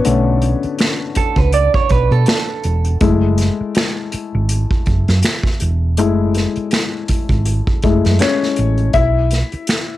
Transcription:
Already playing: B3 C#4 D4 B4 C#5 D5
0.05 B1 D3 A3 C#4, closed hi-hat
0.42 closed hi-hat
0.63 muted fingered electric bass stroke, closed hi-hat
0.78 finger snap, snare, closed hi-hat
1.15 A4, muted fingered electric bass stroke, kick, closed hi-hat
1.36 C#2 B4, kick, closed hi-hat
1.52 D5, closed hi-hat
1.74 C#5, kick
1.89 B1 B4, kick, closed hi-hat
2.11 B2 A4, closed hi-hat
2.26 finger snap, snare, closed hi-hat
2.63 E1, closed hi-hat
2.85 closed hi-hat
3.01 F#1 G#3 A3 E4, kick, closed hi-hat
3.38 snare, closed hi-hat
3.61 muted fingered electric bass stroke
3.75 finger snap, snare, closed hi-hat
4.12 muted fingered electric bass stroke, closed hi-hat
4.35 G#1
4.49 closed hi-hat
4.71 kick
4.86 F#1, kick, closed hi-hat
5.08 F#2, snare, closed hi-hat
5.23 finger snap, snare, closed hi-hat
5.44 kick, snare
5.60 E1, closed hi-hat
5.97 F#1 G#3 A3 E4, closed hi-hat
6.34 snare, closed hi-hat
6.56 muted fingered electric bass stroke, closed hi-hat
6.71 finger snap, snare, closed hi-hat
7.08 muted fingered electric bass stroke, kick, closed hi-hat
7.29 G#1, kick, closed hi-hat
7.45 closed hi-hat
7.67 kick
7.82 F#1 G#3 A3 E4, kick, closed hi-hat
8.05 F#2, snare, closed hi-hat
8.19 C#4 C#5, finger snap, snare, closed hi-hat
8.43 snare
8.56 A1, closed hi-hat
8.78 closed hi-hat
8.93 B1 E4 E5, kick, closed hi-hat
9.31 snare, closed hi-hat
9.52 muted fingered electric bass stroke, closed hi-hat
9.67 finger snap, snare, closed hi-hat

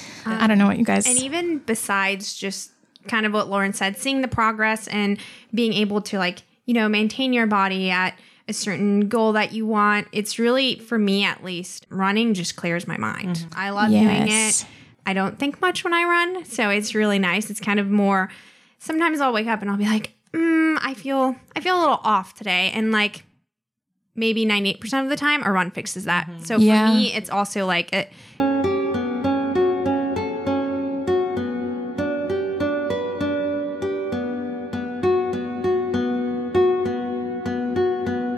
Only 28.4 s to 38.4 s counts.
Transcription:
Already playing: C#4
28.64 G4
28.94 B3
29.24 C#4
29.55 F#4
29.86 C#4
30.16 A4
30.46 C#4
31.07 F#4
31.37 B3
31.98 D4
32.30 G4
32.60 D4
32.90 B4
33.20 D4
33.82 G4
34.12 B3
34.73 B3
35.03 F#4
35.33 B3
35.64 F#4
35.94 B3
36.55 F#4
36.85 B3
37.46 B3
37.76 F#4
38.06 B3

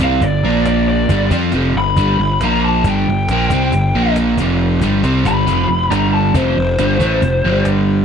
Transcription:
0.00 C2 C3 G3 C4 F5
0.21 G1 G2 D3 D5, cajon bass
0.43 A#1 A#2 F3 A#3
0.65 D5, cajon slap
0.89 D5
1.09 G1 G2 D3 G3, cajon bass
1.30 F2 F3 C4 F4, cajon bass
1.52 F1 F2 C3 F3, cajon slap
1.75 G1 G2 D3 B5
1.96 G1 G2 D3 G3, cajon bass
2.18 G1 G2 D3
2.41 A#1 A#2 F3 A#3, cajon slap
2.45 A#5
2.65 A5
2.84 G1 G2 D3 G3, cajon bass
2.89 G5
3.07 G1 G2 D3
3.28 A#1 A#2, cajon slap
3.32 F3 A#3
3.50 C2 C3 G3 C4, cajon bass
3.72 G1 G2 D3, cajon bass
3.95 A#1 A#2 F3 A#3
4.05 cajon slap
4.16 cajon slap
4.38 F1 F2 C3 F3, cajon bass
4.81 G1 G2 D3 G3, cajon bass
5.03 C2 C3 G3 C4, cajon slap
5.24 G1 G2 D3 G3 B5, cajon bass
5.46 F1 F2 C3 F3, cajon bass
5.68 F1 F2 C3
5.91 G1 G2 D3 G3 A#5, cajon slap
6.14 A5
6.34 F1 F2 C3 F3 C5, cajon bass
6.57 F1 F2 C3
6.79 G1 G2 D3 G3, cajon slap
6.99 A1 A2 E3 A3, cajon bass
7.22 F1 F2 C3, cajon bass
7.45 G1 G2 D3 G3
7.65 cajon slap

